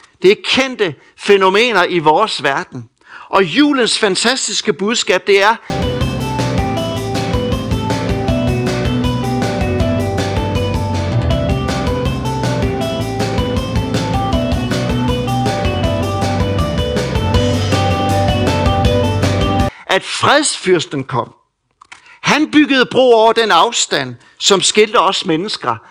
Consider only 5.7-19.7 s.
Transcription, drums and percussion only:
5.82 kick, closed hi-hat
6.01 kick, closed hi-hat
6.20 closed hi-hat
6.39 snare, closed hi-hat
6.58 kick, closed hi-hat
6.77 closed hi-hat
6.96 closed hi-hat
7.15 snare, closed hi-hat
7.33 kick, closed hi-hat
7.52 kick, closed hi-hat
7.71 kick, closed hi-hat
7.90 snare, closed hi-hat
8.09 kick, closed hi-hat
8.28 kick, closed hi-hat
8.47 kick, closed hi-hat
8.66 snare, closed hi-hat
8.85 kick, closed hi-hat
9.04 kick, closed hi-hat
9.24 closed hi-hat
9.42 snare, closed hi-hat
9.61 kick, closed hi-hat
9.80 kick, closed hi-hat
10.00 closed hi-hat
10.18 snare, closed hi-hat
10.36 kick, closed hi-hat
10.55 kick, closed hi-hat
10.74 kick, closed hi-hat
10.93 snare
11.12 mid tom
11.22 floor tom
11.31 kick, closed hi-hat
11.49 kick, closed hi-hat
11.68 snare, closed hi-hat
11.87 kick, closed hi-hat
12.05 kick, closed hi-hat
12.25 closed hi-hat
12.43 snare, closed hi-hat
12.62 kick, closed hi-hat
12.81 closed hi-hat
13.01 closed hi-hat
13.20 snare, closed hi-hat
13.38 kick, closed hi-hat
13.57 kick, closed hi-hat
13.76 kick, closed hi-hat
13.94 snare, closed hi-hat
14.14 kick, closed hi-hat
14.33 kick, closed hi-hat
14.52 kick, closed hi-hat
14.71 snare, closed hi-hat
14.89 kick, closed hi-hat
15.08 kick, closed hi-hat
15.28 closed hi-hat
15.46 snare, closed hi-hat
15.65 kick, closed hi-hat
15.84 kick, closed hi-hat
16.03 closed hi-hat
16.21 snare, closed hi-hat
16.40 kick, closed hi-hat
16.59 kick, closed hi-hat
16.78 kick, closed hi-hat
16.97 snare, closed hi-hat
17.15 kick, closed hi-hat
17.34 kick, crash
17.53 closed hi-hat
17.72 snare, closed hi-hat
17.91 closed hi-hat
18.09 closed hi-hat
18.28 kick, closed hi-hat
18.47 snare, closed hi-hat
18.66 kick, closed hi-hat
18.85 kick, closed hi-hat
19.04 closed hi-hat
19.23 snare, closed hi-hat
19.41 kick, closed hi-hat
19.60 kick, closed hi-hat

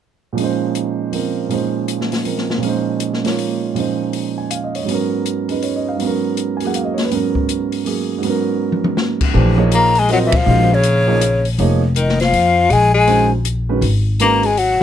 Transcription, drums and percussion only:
0.38 open hi-hat
0.75 closed hi-hat
1.13 open hi-hat
1.51 open hi-hat
1.88 closed hi-hat
2.01 snare
2.12 snare, open hi-hat
2.25 open hi-hat
2.38 snare
2.50 snare
2.63 open hi-hat
3.00 closed hi-hat
3.14 snare
3.25 snare, open hi-hat
3.38 open hi-hat
3.76 open hi-hat
4.13 open hi-hat
4.51 closed hi-hat
4.75 open hi-hat
4.89 open hi-hat
5.26 closed hi-hat
5.49 open hi-hat
5.62 open hi-hat
6.00 open hi-hat
6.37 closed hi-hat
6.60 open hi-hat
6.74 closed hi-hat
6.98 snare, open hi-hat
7.11 open hi-hat
7.35 kick
7.49 closed hi-hat
7.72 open hi-hat
7.86 open hi-hat
8.23 open hi-hat
8.72 mid tom
8.84 mid tom
8.97 snare
9.21 kick, crash
9.72 closed hi-hat
9.95 open hi-hat
10.09 open hi-hat
10.32 kick, ride
10.83 closed hi-hat
11.21 closed hi-hat
11.45 open hi-hat
11.59 open hi-hat
11.96 closed hi-hat
12.09 snare
12.20 snare, open hi-hat
12.33 open hi-hat
12.70 open hi-hat
13.07 open hi-hat
13.45 closed hi-hat
13.82 open hi-hat
14.20 closed hi-hat
14.43 open hi-hat
14.57 open hi-hat

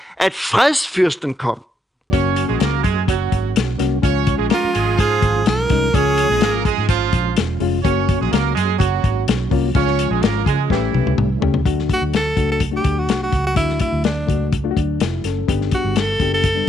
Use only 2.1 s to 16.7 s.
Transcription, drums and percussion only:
2.13 kick, closed hi-hat
2.36 closed hi-hat
2.60 snare, closed hi-hat
2.84 kick, closed hi-hat
3.08 kick, closed hi-hat
3.32 kick, closed hi-hat
3.56 snare, closed hi-hat
3.79 snare, closed hi-hat
4.03 kick, closed hi-hat
4.27 kick, closed hi-hat
4.50 snare, closed hi-hat
4.75 closed hi-hat
4.99 kick, closed hi-hat
5.22 kick, closed hi-hat
5.46 snare, closed hi-hat
5.70 kick, snare, closed hi-hat
5.94 kick, closed hi-hat
6.18 closed hi-hat
6.41 snare, closed hi-hat
6.65 kick, closed hi-hat
6.89 kick, closed hi-hat
7.13 kick, closed hi-hat
7.37 snare, closed hi-hat
7.60 open hi-hat
7.85 kick, closed hi-hat
8.09 kick, closed hi-hat
8.33 snare, closed hi-hat
8.57 closed hi-hat
8.80 kick, closed hi-hat
9.04 kick, closed hi-hat
9.28 snare, closed hi-hat
9.51 kick, open hi-hat
9.75 kick, closed hi-hat
9.87 snare
9.99 closed hi-hat
10.23 snare, closed hi-hat
10.46 kick, closed hi-hat
10.70 kick, snare
10.94 high tom
11.07 high tom
11.18 mid tom
11.42 floor tom
11.54 floor tom
11.66 kick, closed hi-hat
11.79 snare
11.89 kick, closed hi-hat
12.14 snare, closed hi-hat
12.37 kick, closed hi-hat
12.60 kick, closed hi-hat
12.84 kick, closed hi-hat
13.09 snare, closed hi-hat
13.32 kick, closed hi-hat
13.56 kick, closed hi-hat
13.69 snare
13.79 kick, closed hi-hat
14.04 snare, closed hi-hat
14.29 kick, closed hi-hat
14.53 kick, closed hi-hat
14.77 kick, closed hi-hat
15.00 snare, closed hi-hat
15.24 snare, closed hi-hat
15.48 kick, closed hi-hat
15.61 snare
15.71 kick, closed hi-hat
15.96 snare, closed hi-hat
16.20 kick, closed hi-hat
16.44 kick, closed hi-hat

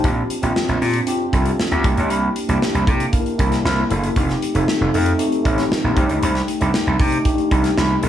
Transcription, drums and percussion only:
0.04 kick, closed hi-hat
0.30 closed hi-hat
0.43 closed hi-hat
0.56 snare
0.69 closed hi-hat
0.82 open hi-hat
0.94 closed hi-hat
1.07 closed hi-hat
1.33 kick, closed hi-hat
1.45 closed hi-hat
1.60 snare
1.71 closed hi-hat
1.84 kick, closed hi-hat
1.97 closed hi-hat
2.10 closed hi-hat
2.36 closed hi-hat
2.49 closed hi-hat
2.62 snare
2.75 closed hi-hat
2.87 kick, closed hi-hat
3.00 closed hi-hat
3.13 kick, closed hi-hat
3.26 closed hi-hat
3.39 kick, closed hi-hat
3.52 snare, closed hi-hat
3.66 snare
3.90 closed hi-hat
4.04 closed hi-hat
4.16 kick, closed hi-hat
4.29 snare, closed hi-hat
4.42 closed hi-hat
4.55 closed hi-hat
4.68 snare
4.94 open hi-hat
5.06 closed hi-hat
5.19 closed hi-hat
5.32 closed hi-hat
5.45 kick, closed hi-hat
5.58 snare, closed hi-hat
5.72 snare
5.97 kick, closed hi-hat
6.09 closed hi-hat
6.23 closed hi-hat
6.35 snare, closed hi-hat
6.48 closed hi-hat
6.61 closed hi-hat
6.74 snare
7.00 kick, open hi-hat
7.12 closed hi-hat
7.25 kick, closed hi-hat
7.38 closed hi-hat
7.51 kick, closed hi-hat
7.64 snare, closed hi-hat
7.78 snare
8.03 closed hi-hat

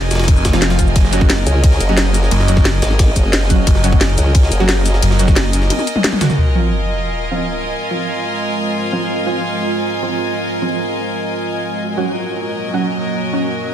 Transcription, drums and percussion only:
0.11 snare, closed hi-hat, ride, shaker
0.15 snare, ride
0.19 snare, ride
0.24 snare, ride
0.28 kick, closed hi-hat, ride
0.36 shaker
0.45 kick, snare, closed hi-hat, ride, shaker
0.53 snare, ride
0.62 snare, closed hi-hat, ride
0.70 snare, ride
0.79 kick, closed hi-hat, ride, shaker
0.87 shaker
0.96 kick, closed hi-hat, ride
1.04 snare
1.13 closed hi-hat, ride, shaker
1.21 kick, ride
1.30 snare, closed hi-hat, ride
1.38 ride
1.47 closed hi-hat, ride, shaker
1.64 kick, closed hi-hat, ride
1.72 snare
1.80 closed hi-hat, ride, shaker
1.89 ride
1.97 snare, closed hi-hat, ride
2.14 snare, closed hi-hat, ride, shaker
2.23 snare
2.31 closed hi-hat, ride
2.40 snare
2.48 closed hi-hat, ride, shaker
2.57 kick, snare
2.65 snare, closed hi-hat, ride
2.82 snare, closed hi-hat, ride, shaker
2.91 snare
2.99 kick, snare, closed hi-hat, ride
3.16 kick, closed hi-hat, ride, shaker
3.33 snare, closed hi-hat, ride
3.42 snare
3.50 kick, closed hi-hat, ride, shaker
3.67 kick, closed hi-hat, ride
3.75 snare
3.84 closed hi-hat, ride, shaker
3.92 kick, ride
4.01 snare, closed hi-hat, ride
4.09 ride
4.18 closed hi-hat, ride, shaker
4.35 kick, closed hi-hat, ride
4.43 snare
4.52 closed hi-hat, ride, shaker
4.60 ride
4.69 snare, closed hi-hat, ride
4.86 snare, closed hi-hat, ride, shaker
4.94 snare
5.02 closed hi-hat, ride
5.11 snare
5.19 closed hi-hat, ride, shaker
5.28 kick, snare, shaker
5.36 snare, closed hi-hat, ride
5.53 closed hi-hat, ride, shaker
5.62 snare
5.70 closed hi-hat, high tom, ride
5.79 high tom, shaker
5.87 closed hi-hat, ride, shaker
5.96 mid tom
6.04 snare, closed hi-hat, mid tom, ride
6.13 mid tom, ride
6.21 snare, closed hi-hat, mid tom, ride, shaker
6.30 snare, mid tom, shaker

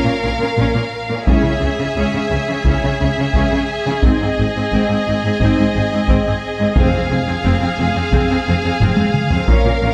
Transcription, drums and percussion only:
1.27 taiko
2.65 taiko
3.33 taiko
4.03 taiko
5.40 taiko
6.08 taiko
6.76 taiko
8.12 taiko
8.80 taiko low-mid
8.97 taiko high
9.14 taiko mid
9.30 taiko low
9.48 taiko

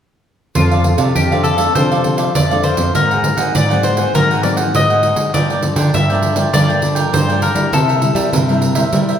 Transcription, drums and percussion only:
0.55 pandeiro
0.71 pandeiro
0.84 pandeiro
0.98 pandeiro
1.16 pandeiro
1.32 pandeiro
1.44 pandeiro
1.58 pandeiro
1.75 pandeiro
1.92 pandeiro
2.04 pandeiro
2.18 pandeiro
2.35 pandeiro
2.51 pandeiro
2.63 pandeiro
2.77 pandeiro
2.95 pandeiro
3.11 pandeiro
3.24 pandeiro
3.38 pandeiro
3.55 pandeiro
3.71 pandeiro
3.83 pandeiro
3.97 pandeiro
4.15 pandeiro
4.31 pandeiro
4.43 pandeiro
4.57 pandeiro
4.75 pandeiro
4.90 pandeiro
5.03 pandeiro
5.16 pandeiro
5.34 pandeiro
5.50 pandeiro
5.62 pandeiro
5.76 pandeiro
5.94 pandeiro
6.10 pandeiro
6.22 pandeiro
6.36 pandeiro
6.54 pandeiro
6.70 pandeiro
6.82 pandeiro
6.96 pandeiro
7.14 pandeiro
7.30 pandeiro
7.42 pandeiro
7.56 pandeiro
7.73 pandeiro
7.89 pandeiro
8.02 pandeiro
8.16 pandeiro
8.33 pandeiro
8.49 pandeiro
8.62 pandeiro
8.75 pandeiro
8.93 pandeiro
9.09 pandeiro

